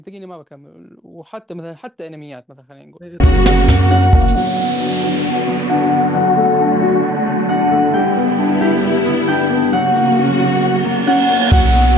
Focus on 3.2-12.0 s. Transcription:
Already playing: C#3 F#3 A3 A#3 B3 C#4 F#4 F#5
3.23 F#1 F#4, kick, open hi-hat
3.34 closed hi-hat
3.46 F#5, snare
3.57 closed hi-hat
3.68 F#2 A#3, kick, snare
3.80 closed hi-hat
3.90 C#4 F#5, closed hi-hat
4.02 closed hi-hat
4.13 F#1 A#3, kick, closed hi-hat
4.20 closed hi-hat
4.28 closed hi-hat
4.35 D3 F#3 B3 F#4 F#5, downlifter
4.58 B3
4.80 D4
5.03 F#4
5.25 F#5
5.47 B3
5.70 D4 F#5
5.92 B3
6.14 F#3 A3 F#5
6.37 A3
6.59 D4
6.82 F#4
7.04 F#5
7.26 A3
7.49 D4 F#5
7.71 A3
7.93 G3 B3 E4 G5
8.17 B3
8.38 D4
8.61 E4 G4
8.83 G4
9.06 B3
9.28 D4 G5
9.50 B3
9.73 C#3 F#3 A#3 F#4 F#5
9.95 A#3
10.18 C#4
10.40 F#4
10.62 F#5, reverse cymbal
10.84 A#3
11.07 C#4 F#5
11.30 A#3
11.52 B1 F#3 F#5, kick, crash, downlifter
11.63 closed hi-hat
11.74 B3, closed hi-hat
11.85 closed hi-hat

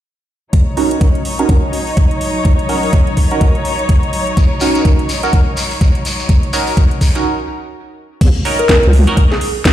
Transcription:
0.53 F#3 D#4 C#5, kick, closed hi-hat
0.77 C#4 D#4 F#4 A#4, open hi-hat
0.91 closed hi-hat
1.01 kick, closed hi-hat
1.15 closed hi-hat
1.25 open hi-hat
1.39 C#4 D#4 F#4 A#4, closed hi-hat
1.49 kick, closed hi-hat
1.73 open hi-hat
1.87 open hi-hat
1.97 kick, closed hi-hat
2.11 closed hi-hat
2.21 open hi-hat
2.45 kick, closed hi-hat
2.59 closed hi-hat
2.69 C#4 D#4 F#4 A#4, open hi-hat
2.83 open hi-hat
2.93 kick, closed hi-hat
3.07 closed hi-hat
3.17 kick, open hi-hat
3.31 C#4 D#4 F#4 A#4, closed hi-hat
3.41 kick, closed hi-hat
3.55 closed hi-hat
3.65 open hi-hat
3.79 closed hi-hat
3.89 kick, closed hi-hat
4.03 closed hi-hat
4.13 open hi-hat
4.27 closed hi-hat
4.37 kick, closed hi-hat, shekere
4.60 C#4 D#4 F#4 A#4, open hi-hat, shekere
4.75 closed hi-hat, shekere
4.85 kick, closed hi-hat, shekere
4.99 closed hi-hat
5.09 open hi-hat, shekere
5.23 C#4 D#4 F#4 A#4, closed hi-hat, shekere
5.33 kick, closed hi-hat, shekere
5.57 open hi-hat, shekere
5.71 open hi-hat, shekere
5.81 kick, closed hi-hat, shekere
5.95 closed hi-hat
6.05 open hi-hat, shekere
6.19 shekere
6.29 kick, closed hi-hat, shekere
6.43 closed hi-hat
6.53 C#4 D#4 F#4 A#4, open hi-hat, shekere
6.67 open hi-hat, shekere
6.77 kick, closed hi-hat, shekere
6.91 closed hi-hat
7.01 kick, open hi-hat, shekere
7.15 C#4 D#4 F#4 A#4, closed hi-hat, shekere
8.21 D#2, kick, closed hi-hat, crash
8.45 C#4 D#4 F#4 A#4, open hi-hat
8.59 A#4, closed hi-hat
8.69 kick, snare, closed hi-hat
8.83 C#2, closed hi-hat
8.93 open hi-hat
9.07 C#4 D#4 F#4 A#4, closed hi-hat
9.17 kick, closed hi-hat
9.31 G#4, snare
9.41 G#4, open hi-hat
9.65 kick, snare, closed hi-hat

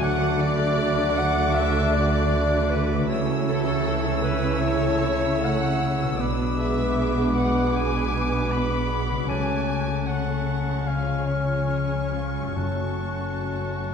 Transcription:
Already playing: D3 F#3 A3 D4 F#4
0.00 D2 D3 A3 D5 F#5 D6 F#6
0.20 D4
0.40 F#4 D5
0.59 A4
0.78 F#4
0.96 D4
1.15 A3 F#5
1.36 D4
1.55 F#4 E5
1.75 A4
1.93 F#4 D5
2.15 D4
2.33 A3
2.52 D4
2.70 F#4 B4
2.90 C#3 A4
2.98 A3
3.02 E4
3.06 C#2 A3 A4 C#5 E6
3.10 C#3 E3 A3 E6
3.31 C#4
3.49 E4 A4
3.70 A4
3.87 E4
4.06 C#4
4.23 A3 B4
4.44 C#4
4.60 E4 C#5
4.82 A4
5.03 E4
5.26 C#4
5.43 A3 F#5
5.64 C#4
5.84 E4
6.03 B2 A4
6.07 B3
6.12 D4
6.16 B3 D4 D5 D6
6.21 B1 B2 G#3 B3 B4
6.40 D4
6.59 G#4 E5
6.78 B4
6.97 G#4 D6
7.16 D4
7.36 B3 F#5
7.55 D4
7.74 G#4 G#5
7.92 B4
8.12 G#4
8.31 D4
8.50 B3 B5
8.69 D4
8.89 G#4
9.08 C#3 B4
9.15 A3
9.19 F#4
9.24 F#3 A3 C#5
9.28 C#2 C#3 A3 C#4 G#5 A5 F#6
9.48 A3
9.68 C#4
9.88 F#4
10.07 C#4 F#5 A5 C#6 F#6
10.28 A3
10.47 F#3
10.68 C#3 A3
10.73 G#3
10.78 F4
10.82 C#5 F5
10.87 F3 C#4 F5 G#5 F6
11.07 G#3
11.26 C#4 C#5
11.48 F4
11.68 G#3 C#4
11.90 G#3
12.10 F3 F4
12.32 G#3
12.38 F#2
12.43 A3
12.47 F#4
12.52 F#2 F#3 A3 C#4 F#4 C#5
12.56 F#1 F#2 F#4 A5 F#6
12.76 A3
13.00 C#4
13.22 F#4
13.44 C#4
13.66 A3
13.87 F#3

